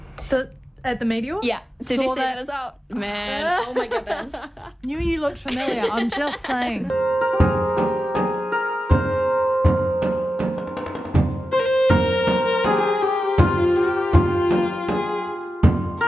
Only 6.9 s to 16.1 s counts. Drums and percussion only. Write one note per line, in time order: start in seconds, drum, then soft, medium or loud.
7.03 tombak ka soft
7.40 frame drum medium
7.40 tombak dum medium
7.78 tombak tek medium
7.78 frame drum medium
8.15 tombak tek medium
8.15 frame drum medium
8.91 frame drum medium
8.91 tombak dum medium
9.28 tombak ka soft
9.65 tombak dum medium
9.65 frame drum medium
10.02 tombak tek medium
10.02 frame drum medium
10.39 tombak tek medium
10.39 frame drum medium
10.48 tombak ka soft
10.58 tombak tek medium
10.67 tombak ka medium
10.77 tombak tek medium
10.86 tombak ka medium
10.95 tombak tek medium
11.05 tombak ka medium
11.14 tombak dum medium
11.14 frame drum medium
11.90 tombak dum medium
11.90 frame drum medium
12.27 tombak tek medium
12.27 frame drum medium
12.64 tombak tek medium
12.64 frame drum medium
13.02 tombak ka soft
13.38 frame drum medium
13.38 tombak dum loud
14.13 frame drum medium
14.13 tombak dum loud
14.51 tombak tek medium
14.51 frame drum medium
14.88 tombak tek medium
14.88 frame drum medium
15.27 tombak ka soft
15.63 frame drum medium
15.63 tombak dum medium